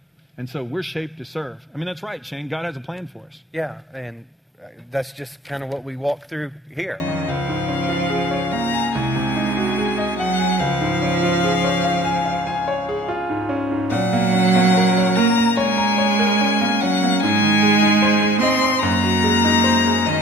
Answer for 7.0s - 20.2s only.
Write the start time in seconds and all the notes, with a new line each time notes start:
Already playing: A#1 F2 D#3 C#4 F4 A#4 C#5 D#5 F5 A#5
7.07 F2
7.27 C#2 F3 F5
7.48 G#2
7.68 C#4
7.89 F4
8.10 G#4
8.31 C#5
8.52 A#3 F5 A#5
8.74 G#5
8.93 C2 G#3 G#5
9.16 C3
9.36 D#4
9.57 F#4
9.78 G#4
9.98 D#5
10.18 F#3 F#5
10.39 G#5
10.59 C#2 F3 F5
10.81 G#2
11.02 C#4
11.23 F4
11.44 G#4
11.64 C#5
11.84 F5
12.05 G#5
12.25 F5
12.47 G#5
12.68 C#5
12.89 G#4
13.08 F4
13.30 G#2
13.49 C#4
13.71 G#2
13.90 A#2 F#3 F#5
14.13 A#3
14.34 C#4
14.56 A#3
14.77 A#4
14.98 C#5
15.16 A#3 A#4 A#5
15.38 A#5
15.57 G#3 C#5 G#5
15.77 A#5
15.98 C#5
16.19 A#4
16.41 C#4
16.61 A#3
16.81 F#3 C#4 F#5
17.03 A#3
17.20 G#2 G#3 G#5
17.42 D#3
17.63 G#3
17.83 D#4
18.02 C5
18.22 G#4
18.40 C4 D#5 C6
18.62 C6
18.80 F#2 A#3 A#5
19.04 F#3
19.24 G#3
19.44 D#4
19.64 C5
19.85 G#4
20.06 D#3 D#5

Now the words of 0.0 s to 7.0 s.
And so we're shaped to serve. I mean, that's right, Shane. God has a plan for us. Yeah, and uh, that's just kind of what we walk through here.